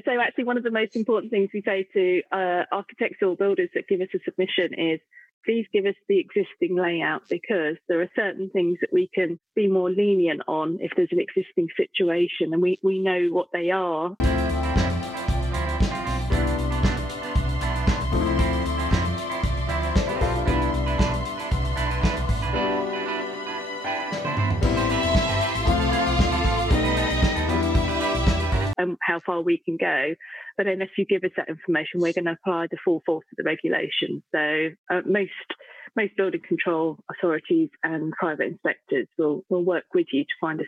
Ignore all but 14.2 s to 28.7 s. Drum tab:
CC |----------------|----------------|----------------|----------------|
HH |xxxx-xxxxxxx-xox|xxxx-xxxxxxx-xox|xxxx-xxxxxxx-xox|xxxx-xxxxxxx-xox|
SD |----o-------o-o-|----o-------o---|----o-------o-o-|----o-------o---|
T1 |----------------|----------------|----------------|----------------|
T2 |----------------|----------------|----------------|----------------|
FT |----------------|----------------|----------------|----------------|
BD |o---o---o---o---|o---o---o---o-o-|o---o---o---o-o-|o---o---o---o-o-|

CC |----------------|x---------------|----------------|
HH |----------------|-xxx-xxxxxxx-xox|xxxx-xxxxxxx-xox|
SD |------------o---|----o-------o-o-|----o-------o---|
T1 |-------------o--|----------------|----------------|
T2 |--------------o-|----------------|----------------|
FT |---------------o|----------------|----------------|
BD |----------------|o---o---o---o-o-|o---o---o---o-o-|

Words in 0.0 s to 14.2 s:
So actually, one of the most important things we say to uh, architects or builders that give us a submission is please give us the existing layout because there are certain things that we can be more lenient on if there's an existing situation and we, we know what they are